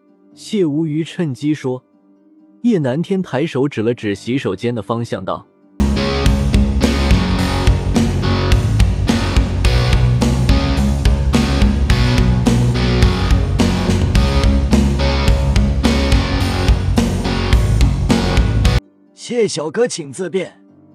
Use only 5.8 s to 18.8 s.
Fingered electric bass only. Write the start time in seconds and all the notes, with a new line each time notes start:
Already playing: C#2
5.97 C#2
6.26 C#2
6.55 C#2
6.82 C#2
7.11 F#1
7.39 F#1
7.67 F#1
7.95 F#1
8.24 F#1
8.51 A1
8.80 F#1
9.08 F#1
9.36 F#1
9.65 B1
9.93 B1
10.20 C2
10.49 C#2
10.77 C#2
11.05 C#2
11.34 C#2
11.62 C#2
11.90 B1
12.18 B1
12.46 B1
12.74 B1
13.03 F#1
13.30 F#1
13.59 F#1
13.88 F#1
14.15 C#2
14.43 C#2
14.72 C#2
14.99 C#2
15.28 C#2
15.56 C#2
15.84 C#2
16.12 F#1
16.39 F#1
16.69 F#1
16.95 F#1
17.23 F#1
17.53 A1
17.81 F#1
18.09 F#1
18.37 A1
18.65 B1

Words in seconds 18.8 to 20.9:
：“谢小哥，请自便。